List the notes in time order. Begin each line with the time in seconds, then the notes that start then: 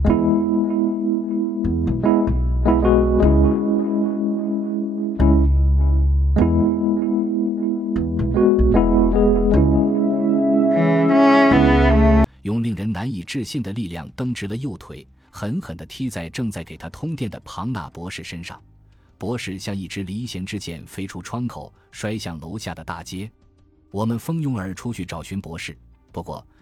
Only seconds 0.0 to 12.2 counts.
0.05 E2 G#3 B3
0.10 E4
1.64 E2
1.87 B1
2.03 G#3 B3 E4
2.27 B1
2.66 G#3 B3 E4
2.82 G#3 B3 F#4
3.20 C#2 G#3 C#4
3.25 E4
5.19 C#2 G#3 C#4 E4
6.36 E2 G#3 B3
6.41 E4
7.96 E2
8.19 B1
8.34 G#3 B3 F#4
8.59 B1
8.74 E1 G#3 B3 E4
9.13 G#3 B3 G#4
9.52 C#2 G#3 C#4 G#4 E5
9.57 E4
10.73 E3
11.12 C#4
11.50 C#2 G#3 B3 C#4 E4
11.91 A3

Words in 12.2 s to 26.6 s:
用令人难以置信的力量蹬直了右腿，狠狠地踢在正在给他通电的庞纳博士身上。博士像一支离弦之箭飞出窗口，摔向楼下的大街。我们蜂拥而出去找寻博士，不过